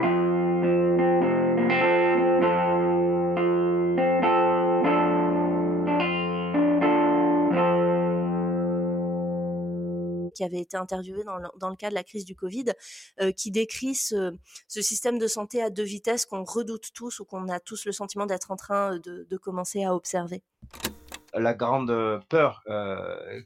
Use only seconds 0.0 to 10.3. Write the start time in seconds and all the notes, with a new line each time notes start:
0.03 F2 F4
0.63 F3 C4
0.99 C4
1.22 C3 C4
1.57 A#3
1.70 C4
1.81 F3 A4
2.17 C4
2.41 F2 C4 F4 A4
3.37 F4
3.98 C4
4.22 C4 F4 A4
4.84 F2 D4 F4 A4
5.87 D4
6.00 F4
6.54 D4
6.81 D4 F4 A4
7.51 F2 F3 C4
7.56 F4 A4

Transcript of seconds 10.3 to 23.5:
qui avait été interviewé dans le, dans le cas de la crise du Covid, euh, qui décrit ce, système de santé à deux vitesses qu'on redoute tous ou qu'on a tous le sentiment d'être en train de, de, commencer à observer. La grande peur euh,